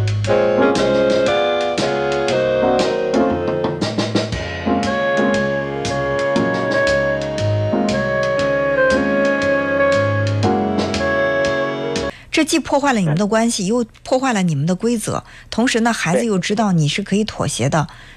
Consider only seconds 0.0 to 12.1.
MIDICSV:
0, 0, Header, 1, 8, 480
1, 0, Start_track
1, 0, Key_signature, -5, "minor"
1, 0, Tempo, 509771
1, 226, Time_signature, 4, 2, 24, 8
1, 11391, End_track
2, 0, Start_track
2, 0, Title_t, "Clarinet"
2, 0, Program_c, 0, 71
2, 4584, Note_on_c, 0, 73, 81
2, 5331, Note_off_c, 0, 73, 0
2, 5396, Note_on_c, 0, 70, 52
2, 5546, Note_off_c, 0, 70, 0
2, 5557, Note_on_c, 0, 73, 82
2, 6335, Note_off_c, 0, 73, 0
2, 6345, Note_on_c, 0, 73, 87
2, 6776, Note_off_c, 0, 73, 0
2, 7471, Note_on_c, 0, 73, 80
2, 8214, Note_off_c, 0, 73, 0
2, 8257, Note_on_c, 0, 72, 83
2, 8447, Note_on_c, 0, 73, 82
2, 8461, Note_off_c, 0, 72, 0
2, 9211, Note_off_c, 0, 73, 0
2, 9217, Note_on_c, 0, 73, 92
2, 9650, Note_off_c, 0, 73, 0
2, 10358, Note_on_c, 0, 73, 82
2, 11096, Note_off_c, 0, 73, 0
2, 11147, Note_on_c, 0, 70, 46
2, 11298, Note_off_c, 0, 70, 0
2, 11324, Note_on_c, 0, 73, 86
2, 11391, Note_off_c, 0, 73, 0
2, 11391, End_track
3, 0, Start_track
3, 0, Title_t, "Saxophone section"
3, 0, Program_c, 1, 65
3, 255, Note_on_c, 1, 73, 103
3, 256, Note_on_c, 1, 65, 84
3, 257, Note_on_c, 1, 56, 88
3, 260, Note_on_c, 1, 60, 89
3, 541, Note_off_c, 1, 73, 0
3, 542, Note_off_c, 1, 56, 0
3, 542, Note_off_c, 1, 65, 0
3, 544, Note_off_c, 1, 60, 0
3, 578, Note_on_c, 1, 61, 80
3, 578, Note_on_c, 1, 70, 84
3, 580, Note_on_c, 1, 56, 75
3, 580, Note_on_c, 1, 65, 74
3, 643, Note_off_c, 1, 61, 0
3, 643, Note_off_c, 1, 70, 0
3, 644, Note_off_c, 1, 56, 0
3, 644, Note_off_c, 1, 65, 0
3, 727, Note_on_c, 1, 61, 79
3, 727, Note_on_c, 1, 65, 83
3, 729, Note_on_c, 1, 56, 83
3, 730, Note_on_c, 1, 72, 90
3, 1164, Note_off_c, 1, 61, 0
3, 1164, Note_off_c, 1, 65, 0
3, 1165, Note_off_c, 1, 56, 0
3, 1166, Note_off_c, 1, 72, 0
3, 1192, Note_on_c, 1, 68, 88
3, 1195, Note_on_c, 1, 59, 92
3, 1196, Note_on_c, 1, 74, 114
3, 1199, Note_on_c, 1, 65, 87
3, 1637, Note_off_c, 1, 68, 0
3, 1638, Note_off_c, 1, 59, 0
3, 1639, Note_off_c, 1, 74, 0
3, 1640, Note_off_c, 1, 65, 0
3, 1698, Note_on_c, 1, 59, 82
3, 1701, Note_on_c, 1, 65, 82
3, 1701, Note_on_c, 1, 73, 98
3, 1704, Note_on_c, 1, 68, 86
3, 2163, Note_off_c, 1, 59, 0
3, 2164, Note_off_c, 1, 65, 0
3, 2165, Note_off_c, 1, 73, 0
3, 2166, Note_off_c, 1, 68, 0
3, 2175, Note_on_c, 1, 63, 82
3, 2175, Note_on_c, 1, 72, 101
3, 2178, Note_on_c, 1, 66, 85
3, 2182, Note_on_c, 1, 58, 84
3, 2642, Note_off_c, 1, 63, 0
3, 2642, Note_off_c, 1, 72, 0
3, 2644, Note_off_c, 1, 66, 0
3, 2645, Note_off_c, 1, 58, 0
3, 2660, Note_on_c, 1, 63, 74
3, 2660, Note_on_c, 1, 70, 88
3, 2662, Note_on_c, 1, 54, 77
3, 2664, Note_on_c, 1, 60, 74
3, 2945, Note_off_c, 1, 63, 0
3, 2945, Note_off_c, 1, 70, 0
3, 2946, Note_off_c, 1, 54, 0
3, 2947, Note_off_c, 1, 60, 0
3, 2993, Note_on_c, 1, 60, 65
3, 2993, Note_on_c, 1, 69, 77
3, 2994, Note_on_c, 1, 53, 68
3, 2994, Note_on_c, 1, 63, 69
3, 3573, Note_off_c, 1, 53, 0
3, 3573, Note_off_c, 1, 60, 0
3, 3573, Note_off_c, 1, 63, 0
3, 3573, Note_off_c, 1, 69, 0
3, 11391, End_track
4, 0, Start_track
4, 0, Title_t, "Grand piano"
4, 0, Program_c, 2, 0
4, 540, Note_on_c, 2, 60, 66
4, 541, Note_on_c, 2, 58, 74
4, 548, Note_on_c, 2, 65, 66
4, 552, Note_on_c, 2, 61, 65
4, 556, Note_on_c, 2, 68, 78
4, 687, Note_off_c, 2, 58, 0
4, 687, Note_off_c, 2, 60, 0
4, 690, Note_off_c, 2, 65, 0
4, 693, Note_off_c, 2, 61, 0
4, 695, Note_off_c, 2, 68, 0
4, 2465, Note_on_c, 2, 58, 65
4, 2469, Note_on_c, 2, 60, 61
4, 2470, Note_on_c, 2, 62, 56
4, 2478, Note_on_c, 2, 63, 62
4, 2482, Note_on_c, 2, 66, 71
4, 2610, Note_off_c, 2, 58, 0
4, 2612, Note_off_c, 2, 60, 0
4, 2613, Note_off_c, 2, 62, 0
4, 2617, Note_off_c, 2, 63, 0
4, 2618, Note_off_c, 2, 66, 0
4, 2947, Note_on_c, 2, 60, 62
4, 2951, Note_on_c, 2, 57, 69
4, 2953, Note_on_c, 2, 61, 68
4, 2963, Note_on_c, 2, 63, 65
4, 2963, Note_on_c, 2, 65, 82
4, 3091, Note_off_c, 2, 60, 0
4, 3093, Note_off_c, 2, 57, 0
4, 3094, Note_off_c, 2, 61, 0
4, 3099, Note_off_c, 2, 63, 0
4, 3099, Note_off_c, 2, 65, 0
4, 4382, Note_on_c, 2, 56, 57
4, 4389, Note_on_c, 2, 60, 54
4, 4393, Note_on_c, 2, 58, 54
4, 4396, Note_on_c, 2, 61, 55
4, 4397, Note_on_c, 2, 65, 66
4, 4529, Note_off_c, 2, 56, 0
4, 4532, Note_off_c, 2, 60, 0
4, 4534, Note_off_c, 2, 58, 0
4, 4536, Note_off_c, 2, 61, 0
4, 4537, Note_off_c, 2, 65, 0
4, 4867, Note_on_c, 2, 56, 63
4, 4874, Note_on_c, 2, 58, 55
4, 4874, Note_on_c, 2, 60, 57
4, 4881, Note_on_c, 2, 61, 56
4, 4881, Note_on_c, 2, 65, 66
4, 5012, Note_off_c, 2, 56, 0
4, 5015, Note_off_c, 2, 58, 0
4, 5015, Note_off_c, 2, 60, 0
4, 5019, Note_off_c, 2, 61, 0
4, 5019, Note_off_c, 2, 65, 0
4, 5982, Note_on_c, 2, 58, 51
4, 5984, Note_on_c, 2, 54, 57
4, 5989, Note_on_c, 2, 61, 53
4, 5994, Note_on_c, 2, 63, 50
4, 5994, Note_on_c, 2, 65, 61
4, 6276, Note_off_c, 2, 58, 0
4, 6277, Note_off_c, 2, 54, 0
4, 6279, Note_off_c, 2, 61, 0
4, 6282, Note_off_c, 2, 63, 0
4, 6282, Note_off_c, 2, 65, 0
4, 7273, Note_on_c, 2, 56, 59
4, 7276, Note_on_c, 2, 58, 56
4, 7277, Note_on_c, 2, 60, 53
4, 7282, Note_on_c, 2, 63, 53
4, 7285, Note_on_c, 2, 65, 66
4, 7414, Note_off_c, 2, 56, 0
4, 7416, Note_off_c, 2, 58, 0
4, 7417, Note_off_c, 2, 60, 0
4, 7419, Note_off_c, 2, 63, 0
4, 7420, Note_off_c, 2, 65, 0
4, 8395, Note_on_c, 2, 56, 51
4, 8395, Note_on_c, 2, 60, 46
4, 8401, Note_on_c, 2, 61, 45
4, 8403, Note_on_c, 2, 63, 45
4, 8408, Note_on_c, 2, 65, 54
4, 8681, Note_off_c, 2, 56, 0
4, 8681, Note_off_c, 2, 60, 0
4, 8684, Note_off_c, 2, 61, 0
4, 8685, Note_off_c, 2, 63, 0
4, 8688, Note_off_c, 2, 65, 0
4, 9819, Note_on_c, 2, 56, 65
4, 9822, Note_on_c, 2, 58, 62
4, 9824, Note_on_c, 2, 61, 59
4, 9828, Note_on_c, 2, 64, 59
4, 9831, Note_on_c, 2, 66, 71
4, 10560, Note_off_c, 2, 56, 0
4, 10561, Note_off_c, 2, 58, 0
4, 10563, Note_off_c, 2, 61, 0
4, 10564, Note_off_c, 2, 64, 0
4, 10566, Note_off_c, 2, 66, 0
4, 11391, End_track
5, 0, Start_track
5, 0, Title_t, "Saxophone section"
5, 0, Program_c, 3, 65
5, 4055, Note_on_c, 3, 56, 69
5, 4060, Note_on_c, 3, 58, 66
5, 4063, Note_on_c, 3, 49, 72
5, 4065, Note_on_c, 3, 65, 77
5, 5964, Note_off_c, 3, 56, 0
5, 5969, Note_off_c, 3, 65, 0
5, 5983, Note_on_c, 3, 63, 84
5, 5987, Note_on_c, 3, 54, 63
5, 6916, Note_off_c, 3, 58, 0
5, 6918, Note_off_c, 3, 49, 0
5, 6924, Note_off_c, 3, 54, 0
5, 6935, Note_on_c, 3, 56, 66
5, 6936, Note_on_c, 3, 54, 66
5, 6949, Note_on_c, 3, 51, 72
5, 7883, Note_on_c, 3, 53, 71
5, 7886, Note_off_c, 3, 63, 0
5, 7887, Note_on_c, 3, 61, 86
5, 7892, Note_off_c, 3, 54, 0
5, 9791, Note_off_c, 3, 56, 0
5, 9795, Note_off_c, 3, 53, 0
5, 9797, Note_off_c, 3, 61, 0
5, 9798, Note_off_c, 3, 51, 0
5, 9814, Note_on_c, 3, 49, 78
5, 9815, Note_on_c, 3, 58, 69
5, 9820, Note_on_c, 3, 54, 70
5, 9821, Note_on_c, 3, 64, 85
5, 11391, Note_off_c, 3, 49, 0
5, 11391, Note_off_c, 3, 54, 0
5, 11391, Note_off_c, 3, 58, 0
5, 11391, Note_off_c, 3, 64, 0
5, 11391, End_track
6, 0, Start_track
6, 0, Title_t, "Upright bass"
6, 0, Program_c, 4, 32
6, 0, Note_on_c, 4, 32, 94
6, 213, Note_off_c, 4, 32, 0
6, 231, Note_on_c, 4, 34, 81
6, 695, Note_off_c, 4, 34, 0
6, 707, Note_on_c, 4, 36, 90
6, 1173, Note_off_c, 4, 36, 0
6, 1189, Note_on_c, 4, 38, 86
6, 1654, Note_off_c, 4, 38, 0
6, 1670, Note_on_c, 4, 37, 93
6, 2135, Note_off_c, 4, 37, 0
6, 2148, Note_on_c, 4, 36, 80
6, 2614, Note_off_c, 4, 36, 0
6, 2628, Note_on_c, 4, 39, 88
6, 3094, Note_off_c, 4, 39, 0
6, 3106, Note_on_c, 4, 41, 76
6, 3573, Note_off_c, 4, 41, 0
6, 3591, Note_on_c, 4, 45, 88
6, 4056, Note_off_c, 4, 45, 0
6, 4071, Note_on_c, 4, 41, 80
6, 4536, Note_off_c, 4, 41, 0
6, 4545, Note_on_c, 4, 39, 82
6, 5013, Note_off_c, 4, 39, 0
6, 5029, Note_on_c, 4, 37, 77
6, 5495, Note_off_c, 4, 37, 0
6, 5510, Note_on_c, 4, 36, 89
6, 5809, Note_off_c, 4, 36, 0
6, 5989, Note_on_c, 4, 34, 81
6, 6455, Note_off_c, 4, 34, 0
6, 6466, Note_on_c, 4, 37, 90
6, 6934, Note_off_c, 4, 37, 0
6, 6947, Note_on_c, 4, 32, 78
6, 7248, Note_off_c, 4, 32, 0
6, 7426, Note_on_c, 4, 36, 91
6, 7893, Note_off_c, 4, 36, 0
6, 7899, Note_on_c, 4, 37, 78
6, 8369, Note_off_c, 4, 37, 0
6, 8383, Note_on_c, 4, 39, 91
6, 8851, Note_off_c, 4, 39, 0
6, 8862, Note_on_c, 4, 41, 83
6, 9330, Note_off_c, 4, 41, 0
6, 9343, Note_on_c, 4, 44, 94
6, 9810, Note_off_c, 4, 44, 0
6, 9820, Note_on_c, 4, 42, 84
6, 10289, Note_off_c, 4, 42, 0
6, 10301, Note_on_c, 4, 40, 88
6, 10769, Note_off_c, 4, 40, 0
6, 10782, Note_on_c, 4, 39, 81
6, 11249, Note_off_c, 4, 39, 0
6, 11261, Note_on_c, 4, 37, 92
6, 11391, Note_off_c, 4, 37, 0
6, 11391, End_track
7, 0, Start_track
7, 0, Title_t, "Muted upright bass strokes"
7, 5826, Note_on_c, 9, 29, 39
7, 5920, Note_off_c, 9, 29, 0
7, 7267, Note_on_c, 9, 29, 36
7, 7361, Note_off_c, 9, 29, 0
7, 11391, End_track
8, 0, Start_track
8, 0, Title_t, "Drums"
8, 69, Note_on_c, 9, 51, 52
8, 164, Note_off_c, 9, 51, 0
8, 228, Note_on_c, 9, 51, 59
8, 232, Note_on_c, 9, 36, 20
8, 322, Note_off_c, 9, 51, 0
8, 326, Note_off_c, 9, 36, 0
8, 708, Note_on_c, 9, 44, 64
8, 708, Note_on_c, 9, 51, 70
8, 711, Note_on_c, 9, 36, 21
8, 711, Note_on_c, 9, 38, 73
8, 802, Note_off_c, 9, 44, 0
8, 802, Note_off_c, 9, 51, 0
8, 805, Note_off_c, 9, 36, 0
8, 806, Note_off_c, 9, 38, 0
8, 875, Note_on_c, 9, 38, 30
8, 969, Note_off_c, 9, 38, 0
8, 1033, Note_on_c, 9, 51, 48
8, 1039, Note_on_c, 9, 38, 47
8, 1127, Note_off_c, 9, 51, 0
8, 1133, Note_off_c, 9, 38, 0
8, 1188, Note_on_c, 9, 51, 65
8, 1192, Note_on_c, 9, 36, 23
8, 1282, Note_off_c, 9, 51, 0
8, 1286, Note_off_c, 9, 36, 0
8, 1511, Note_on_c, 9, 51, 51
8, 1605, Note_off_c, 9, 51, 0
8, 1671, Note_on_c, 9, 44, 61
8, 1671, Note_on_c, 9, 51, 73
8, 1672, Note_on_c, 9, 36, 22
8, 1675, Note_on_c, 9, 38, 70
8, 1765, Note_off_c, 9, 44, 0
8, 1765, Note_off_c, 9, 51, 0
8, 1766, Note_off_c, 9, 36, 0
8, 1769, Note_off_c, 9, 38, 0
8, 1993, Note_on_c, 9, 51, 48
8, 2087, Note_off_c, 9, 51, 0
8, 2148, Note_on_c, 9, 51, 65
8, 2151, Note_on_c, 9, 36, 18
8, 2242, Note_off_c, 9, 51, 0
8, 2245, Note_off_c, 9, 36, 0
8, 2627, Note_on_c, 9, 44, 58
8, 2627, Note_on_c, 9, 51, 70
8, 2631, Note_on_c, 9, 36, 27
8, 2631, Note_on_c, 9, 38, 72
8, 2721, Note_off_c, 9, 44, 0
8, 2721, Note_off_c, 9, 51, 0
8, 2725, Note_off_c, 9, 36, 0
8, 2725, Note_off_c, 9, 38, 0
8, 2953, Note_on_c, 9, 51, 48
8, 3047, Note_off_c, 9, 51, 0
8, 3106, Note_on_c, 9, 47, 47
8, 3200, Note_off_c, 9, 47, 0
8, 3270, Note_on_c, 9, 47, 61
8, 3365, Note_off_c, 9, 47, 0
8, 3427, Note_on_c, 9, 47, 75
8, 3521, Note_off_c, 9, 47, 0
8, 3587, Note_on_c, 9, 44, 59
8, 3590, Note_on_c, 9, 38, 67
8, 3681, Note_off_c, 9, 44, 0
8, 3684, Note_off_c, 9, 38, 0
8, 3745, Note_on_c, 9, 38, 77
8, 3839, Note_off_c, 9, 38, 0
8, 3905, Note_on_c, 9, 38, 92
8, 3999, Note_off_c, 9, 38, 0
8, 4069, Note_on_c, 9, 49, 66
8, 4070, Note_on_c, 9, 36, 66
8, 4163, Note_off_c, 9, 49, 0
8, 4165, Note_off_c, 9, 36, 0
8, 4546, Note_on_c, 9, 44, 57
8, 4546, Note_on_c, 9, 51, 71
8, 4550, Note_on_c, 9, 36, 18
8, 4640, Note_off_c, 9, 44, 0
8, 4640, Note_off_c, 9, 51, 0
8, 4644, Note_off_c, 9, 36, 0
8, 4868, Note_on_c, 9, 51, 43
8, 4963, Note_off_c, 9, 51, 0
8, 5028, Note_on_c, 9, 51, 64
8, 5031, Note_on_c, 9, 36, 23
8, 5122, Note_off_c, 9, 51, 0
8, 5125, Note_off_c, 9, 36, 0
8, 5505, Note_on_c, 9, 44, 56
8, 5505, Note_on_c, 9, 51, 63
8, 5510, Note_on_c, 9, 36, 21
8, 5599, Note_off_c, 9, 44, 0
8, 5599, Note_off_c, 9, 51, 0
8, 5604, Note_off_c, 9, 36, 0
8, 5826, Note_on_c, 9, 51, 47
8, 5921, Note_off_c, 9, 51, 0
8, 5985, Note_on_c, 9, 51, 57
8, 5990, Note_on_c, 9, 36, 18
8, 6080, Note_off_c, 9, 51, 0
8, 6085, Note_off_c, 9, 36, 0
8, 6147, Note_on_c, 9, 38, 27
8, 6241, Note_off_c, 9, 38, 0
8, 6308, Note_on_c, 9, 38, 43
8, 6402, Note_off_c, 9, 38, 0
8, 6467, Note_on_c, 9, 44, 67
8, 6467, Note_on_c, 9, 51, 69
8, 6469, Note_on_c, 9, 36, 27
8, 6561, Note_off_c, 9, 44, 0
8, 6561, Note_off_c, 9, 51, 0
8, 6563, Note_off_c, 9, 36, 0
8, 6792, Note_on_c, 9, 51, 44
8, 6886, Note_off_c, 9, 51, 0
8, 6948, Note_on_c, 9, 51, 59
8, 6950, Note_on_c, 9, 36, 24
8, 7042, Note_off_c, 9, 51, 0
8, 7045, Note_off_c, 9, 36, 0
8, 7424, Note_on_c, 9, 44, 58
8, 7424, Note_on_c, 9, 51, 72
8, 7428, Note_on_c, 9, 36, 25
8, 7518, Note_off_c, 9, 44, 0
8, 7518, Note_off_c, 9, 51, 0
8, 7522, Note_off_c, 9, 36, 0
8, 7748, Note_on_c, 9, 51, 45
8, 7842, Note_off_c, 9, 51, 0
8, 7901, Note_on_c, 9, 51, 56
8, 7906, Note_on_c, 9, 36, 20
8, 7995, Note_off_c, 9, 51, 0
8, 8000, Note_off_c, 9, 36, 0
8, 8381, Note_on_c, 9, 44, 58
8, 8381, Note_on_c, 9, 51, 71
8, 8385, Note_on_c, 9, 36, 24
8, 8475, Note_off_c, 9, 44, 0
8, 8475, Note_off_c, 9, 51, 0
8, 8479, Note_off_c, 9, 36, 0
8, 8708, Note_on_c, 9, 51, 46
8, 8802, Note_off_c, 9, 51, 0
8, 8866, Note_on_c, 9, 51, 56
8, 8867, Note_on_c, 9, 36, 19
8, 8960, Note_off_c, 9, 51, 0
8, 8961, Note_off_c, 9, 36, 0
8, 9341, Note_on_c, 9, 44, 53
8, 9341, Note_on_c, 9, 51, 66
8, 9346, Note_on_c, 9, 36, 24
8, 9435, Note_off_c, 9, 44, 0
8, 9435, Note_off_c, 9, 51, 0
8, 9440, Note_off_c, 9, 36, 0
8, 9667, Note_on_c, 9, 51, 47
8, 9761, Note_off_c, 9, 51, 0
8, 9818, Note_on_c, 9, 51, 56
8, 9825, Note_on_c, 9, 36, 26
8, 9912, Note_off_c, 9, 51, 0
8, 9919, Note_off_c, 9, 36, 0
8, 10147, Note_on_c, 9, 38, 59
8, 10241, Note_off_c, 9, 38, 0
8, 10299, Note_on_c, 9, 44, 51
8, 10299, Note_on_c, 9, 51, 73
8, 10305, Note_on_c, 9, 36, 19
8, 10393, Note_off_c, 9, 44, 0
8, 10393, Note_off_c, 9, 51, 0
8, 10399, Note_off_c, 9, 36, 0
8, 10776, Note_on_c, 9, 51, 58
8, 10785, Note_on_c, 9, 36, 24
8, 10870, Note_off_c, 9, 51, 0
8, 10879, Note_off_c, 9, 36, 0
8, 11257, Note_on_c, 9, 44, 50
8, 11257, Note_on_c, 9, 51, 68
8, 11265, Note_on_c, 9, 36, 25
8, 11351, Note_off_c, 9, 44, 0
8, 11351, Note_off_c, 9, 51, 0
8, 11359, Note_off_c, 9, 36, 0
8, 11391, End_track
0, 0, End_of_file